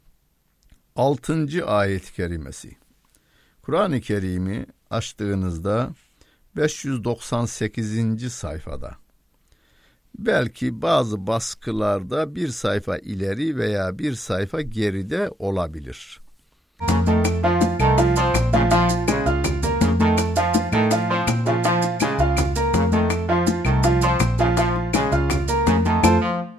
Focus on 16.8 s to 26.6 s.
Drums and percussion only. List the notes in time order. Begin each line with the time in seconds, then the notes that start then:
16.88 high bongo, low bongo, high conga, maracas
17.06 high bongo, high conga, maracas
17.25 high bongo, claves, maracas
17.44 high bongo, high conga
17.61 high bongo, high conga, maracas
17.80 high bongo, high conga, claves, maracas
17.98 high bongo, high conga, maracas
18.16 high conga, maracas
18.34 high bongo, low bongo, high conga, claves, maracas
18.53 high bongo, high conga, maracas
18.71 high bongo, high conga, maracas
18.89 high bongo, high conga, maracas
19.08 high bongo, high conga, claves, maracas
19.26 high bongo, high conga, maracas
19.44 high bongo, high conga, low conga, claves, maracas
19.63 high conga, low conga, maracas
19.81 high bongo, low bongo, high conga, maracas
19.99 high bongo, high conga, maracas
20.18 high bongo, claves, maracas
20.36 high bongo, high conga, maracas
20.54 high bongo, high conga, maracas
20.72 high bongo, high conga, claves, maracas
20.91 high bongo, high conga, maracas
21.10 high conga
21.27 high bongo, low bongo, claves, maracas
21.46 high bongo, maracas
21.64 high bongo, high conga, maracas
21.82 high bongo, high conga, maracas
22.00 high bongo, high conga, claves, maracas
22.19 high bongo, maracas
22.37 high bongo, high conga, low conga, claves, maracas
22.55 high conga, maracas
22.74 high bongo, low bongo, high conga, maracas
22.92 high bongo, high conga, maracas
23.10 high bongo, claves, maracas
23.29 high bongo, high conga
23.47 high bongo, high conga, maracas
23.65 high bongo, high conga, claves, maracas
23.83 high bongo, high conga, maracas
24.01 high conga, maracas
24.20 high bongo, low bongo, high conga, claves, maracas
24.38 high bongo, maracas
24.57 high bongo, high conga, maracas
24.75 high bongo, high conga
24.93 high bongo, high conga, claves, maracas
25.12 high bongo, high conga, maracas
25.30 high bongo, high conga, low conga, claves, maracas
25.48 high conga, maracas
25.67 high bongo, low bongo, high conga, maracas
25.85 high bongo, high conga, maracas
26.03 high bongo, high conga, claves, maracas